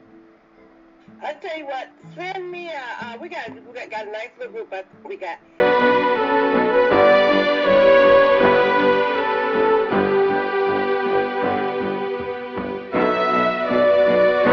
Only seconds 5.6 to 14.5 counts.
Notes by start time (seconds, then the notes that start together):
Already playing: D3 F#3 B3 D4 F#4 B4
5.78 B1 B2 B3
6.15 C#4 A4, taiko low
6.52 B1 B2 B3, taiko low
6.72 B4
6.90 G1 G2 D3 G3 B3 G4 B4 D5, taiko
7.28 G1 G2 B3 D4
7.64 G1 G2 G3 E4 C#5
8.03 G1 G2 B3 D4
8.39 G1 G2 D3 G3 B3 E4 B4, taiko
8.77 G1 G2 B3 D4
9.15 C#4 A4, taiko low
9.52 G1 G2 B3, taiko low
9.88 G1 G2 D3 G3 B3 G4 B4, taiko
10.29 G1 G2 B3
10.67 G1 G2 G3
11.05 G1 G2 B3
11.42 G1 G2 D3 G3 B3, taiko
11.81 G1 G2 B3, taiko low-mid
12.20 taiko low-mid
12.56 G1 G2 B3, taiko low
12.91 B1 B2 D3 F#3 B3 F#4 B4 E5
12.96 taiko
13.32 B1 B2 B3
13.68 B1 B2 F#3 D5
14.07 B1 B2 B3
14.43 B1 B2 D3 F#3 B3 F#4 C#5, taiko